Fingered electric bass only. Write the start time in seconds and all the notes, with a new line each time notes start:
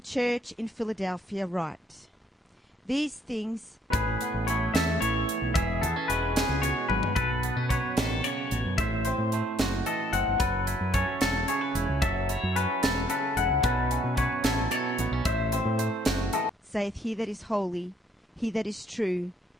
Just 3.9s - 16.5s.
3.94 A1
4.34 A1
4.74 E2
5.02 A1
5.42 B1
5.56 E1
5.82 E2
6.09 E1
6.49 C#2
6.90 G#1
7.17 B1
7.56 B2
7.97 A1
8.52 A1
8.65 F#2
8.79 A1
9.18 A2
9.59 F#1
10.13 F#1
10.28 G1
10.40 F#1
10.81 F#2
11.22 E1
11.75 E1
11.89 C#2
12.02 F#1
12.43 F#2
12.83 E1
13.37 E1
13.50 C#2
13.64 B1
14.04 B2
14.44 A1
14.99 A1
15.12 B1
15.26 A1
15.65 A2
16.07 F#1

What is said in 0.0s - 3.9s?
church in Philadelphia write These things